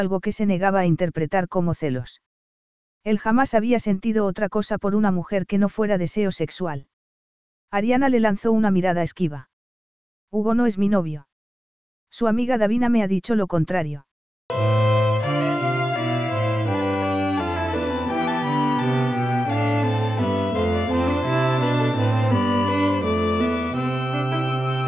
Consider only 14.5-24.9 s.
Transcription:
14.50 15.23 A2 medium
14.50 15.22 C5 loud
14.50 15.21 E5 medium
15.23 15.58 D3 medium
15.23 15.92 F4 medium
15.23 15.43 D5 medium
15.23 16.69 F5 medium
15.41 15.57 E5 medium
15.58 15.95 C3 medium
15.58 15.97 F5 medium
15.95 16.31 B2 medium
15.95 16.66 E4 medium
15.95 16.31 D5 medium
16.31 16.69 A2 medium
16.31 16.66 C5 medium
16.67 17.40 G2 medium
16.67 17.41 D4 medium
16.67 17.04 B4 medium
16.67 16.76 G5 medium
16.74 16.83 A5 medium
16.81 17.39 G5 medium
17.02 17.39 D5 medium
17.37 17.75 F2 medium
17.37 17.58 F4 medium
17.37 17.74 A4 medium
17.37 18.11 A5 medium
17.56 17.75 E4 medium
17.73 18.09 E2 medium
17.73 17.93 D4 medium
17.73 18.08 B4 medium
17.91 18.08 C4 medium
18.08 18.43 E3 medium
18.08 19.46 B3 medium
18.08 19.46 G4 medium
18.08 18.29 G5 medium
18.27 18.44 A5 medium
18.44 18.78 D3 medium
18.44 18.80 B5 medium
18.79 19.13 C3 medium
18.79 19.14 A5 medium
19.14 19.48 B2 medium
19.14 19.51 G5 medium
19.48 20.17 A2 medium
19.48 19.85 D4 medium
19.48 20.17 A4 medium
19.48 19.83 F5 medium
19.83 20.20 C4 medium
19.83 20.18 A5 medium
20.18 20.53 G2 medium
20.18 20.53 B3 medium
20.18 20.54 B4 medium
20.18 20.56 E5 medium
20.54 20.89 F2 medium
20.54 20.89 A3 medium
20.54 20.62 C5 medium
20.54 20.92 F5 medium
20.73 20.90 D5 medium
20.90 21.25 F2 medium
20.90 21.09 C4 medium
20.90 21.60 C5 medium
20.90 22.31 A5 medium
21.07 21.24 D4 medium
21.25 21.62 C3 medium
21.25 21.60 E4 medium
21.60 21.95 B2 medium
21.60 21.95 D4 medium
21.60 21.69 B4 medium
21.80 21.86 A4 medium
21.96 22.33 A2 medium
21.96 22.32 C4 medium
21.96 22.14 B4 medium
22.15 22.32 C5 medium
22.31 23.04 G2 medium
22.31 22.67 B3 medium
22.31 22.70 D5 medium
22.31 23.02 B5 medium
22.68 23.03 D4 medium
22.68 22.89 B4 medium
22.87 23.04 C5 medium
23.03 23.41 F2 medium
23.03 23.42 A3 medium
23.03 23.43 D5 medium
23.03 23.75 D6 medium
23.39 23.75 E2 medium
23.39 23.76 B3 medium
23.39 23.76 E5 medium
23.76 24.88 C3 medium
23.76 24.12 C4 medium
23.76 24.88 G5 medium
23.76 24.88 E6 medium
24.13 24.20 D4 medium
24.32 24.39 E4 medium
24.49 24.87 C4 medium

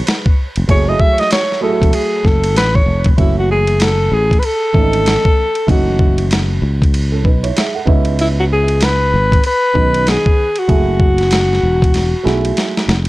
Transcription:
0.07 snare loud
0.07 hi-hat pedal soft
0.07 ride medium
0.26 kick medium
0.56 0.67 F1 medium
0.56 ride medium
0.68 0.94 F#1 loud
0.68 0.81 F#3 medium
0.68 0.82 A3 medium
0.68 0.82 E4 medium
0.68 0.82 G#4 medium
0.68 0.90 C#5 loud
0.68 kick loud
0.68 ride medium
0.87 1.39 F#3 medium
0.87 1.40 A3 medium
0.87 1.40 E4 medium
0.87 1.40 G#4 medium
0.87 1.02 D#5 loud
1.00 1.22 E5 loud
1.00 kick medium
1.18 1.32 D#5 loud
1.18 snare soft
1.18 ride medium
1.31 1.61 C#5 loud
1.31 snare loud
1.31 hi-hat pedal medium
1.31 ride medium
1.52 snare soft
1.61 2.50 F#3 medium
1.61 2.50 A3 medium
1.61 2.50 E4 medium
1.61 1.70 G#4 medium
1.61 1.96 A4 medium
1.69 2.54 F#4 medium
1.82 1.91 E1 medium
1.82 kick medium
1.82 ride medium
1.93 2.28 G#4 medium
1.93 ride medium
2.25 2.55 F#1 medium
2.25 2.57 A4 medium
2.25 kick medium
2.25 snare soft
2.44 ride medium
2.55 2.81 A1 medium
2.55 2.77 B4 loud
2.55 snare loud
2.55 hi-hat pedal soft
2.55 ride medium
2.75 3.07 C#5 medium
2.75 kick medium
2.86 3.12 F1 loud
3.04 kick medium
3.04 ride medium
3.17 4.08 F#1 medium
3.17 4.06 E3 medium
3.17 4.06 A3 medium
3.17 4.06 C#4 medium
3.17 3.37 E4 medium
3.17 4.07 F#4 medium
3.17 kick loud
3.17 ride medium
3.39 3.50 F#4 medium
3.51 3.85 G#4 loud
3.67 ride medium
3.80 4.15 A4 loud
3.80 snare loud
3.80 hi-hat pedal medium
3.80 ride medium
4.12 4.37 A1 medium
4.12 4.41 G#4 medium
4.31 kick medium
4.31 ride medium
4.39 4.47 B4 medium
4.39 ride medium
4.45 5.69 A4 loud
4.73 5.16 G#1 medium
4.73 5.39 E3 medium
4.73 5.40 A3 medium
4.73 5.40 C#4 medium
4.73 4.83 D4 medium
4.73 kick medium
4.81 5.43 D#4 medium
4.93 ride medium
5.06 snare loud
5.06 hi-hat pedal soft
5.06 ride medium
5.25 kick medium
5.55 ride soft
5.67 6.58 F#1 medium
5.67 6.56 E3 medium
5.67 6.56 A3 medium
5.67 6.56 C#4 medium
5.67 6.56 D#4 medium
5.67 6.28 F#4 medium
5.67 kick loud
5.67 ride medium
5.99 kick medium
6.18 ride medium
6.31 snare loud
6.31 hi-hat pedal medium
6.31 ride medium
6.62 7.25 C#2 loud
6.82 kick medium
6.82 ride medium
6.94 ride medium
7.12 7.24 C#4 medium
7.12 7.24 A4 medium
7.25 7.50 B1 medium
7.25 7.43 D#4 medium
7.25 7.43 B4 medium
7.25 kick medium
7.43 7.55 E4 medium
7.43 7.55 C#5 medium
7.43 ride medium
7.56 7.74 G#4 medium
7.56 7.74 E5 medium
7.56 snare loud
7.56 hi-hat pedal soft
7.56 ride medium
7.75 8.05 A4 medium
7.75 8.05 F#5 medium
7.85 9.15 C#2 loud
7.85 8.88 B3 medium
7.85 8.88 C#4 medium
7.85 8.88 D#4 medium
7.85 8.89 E4 medium
7.85 kick loud
8.05 ride medium
8.19 8.29 E4 medium
8.19 ride medium
8.40 8.45 F#4 medium
8.53 8.85 G#4 loud
8.68 ride medium
8.81 9.45 B4 loud
8.81 snare loud
8.81 hi-hat pedal medium
8.81 ride medium
9.14 9.38 G#1 loud
9.32 kick medium
9.32 ride medium
9.44 10.11 B4 loud
9.44 ride medium
9.74 10.16 B1 medium
9.74 10.39 D#3 medium
9.74 10.40 B3 medium
9.74 10.40 C#4 medium
9.74 10.40 D#4 medium
9.74 kick medium
9.94 ride medium
10.07 10.61 G#4 medium
10.07 snare medium
10.07 hi-hat pedal soft
10.07 ride medium
10.26 kick medium
10.56 12.57 F#4 medium
10.56 ride medium
10.68 11.59 F#1 medium
10.68 11.56 F#3 medium
10.68 11.56 A3 medium
10.68 11.57 E4 medium
10.68 11.57 G#4 medium
10.68 kick loud
10.68 ride medium
11.00 kick medium
11.18 snare soft
11.18 ride medium
11.31 snare loud
11.31 hi-hat pedal medium
11.31 ride medium
11.53 snare soft
11.63 12.13 E1 medium
11.82 kick medium
11.82 ride medium
11.94 snare medium
11.94 ride medium
12.23 12.51 B1 medium
12.23 12.89 F#3 medium
12.23 12.90 A3 medium
12.23 12.90 E4 medium
12.23 12.90 G#4 medium
12.23 snare medium
12.45 ride medium
12.57 snare medium
12.57 hi-hat pedal soft
12.57 ride medium
12.77 snare medium
12.88 13.08 F1 medium
12.88 snare loud
13.05 ride medium

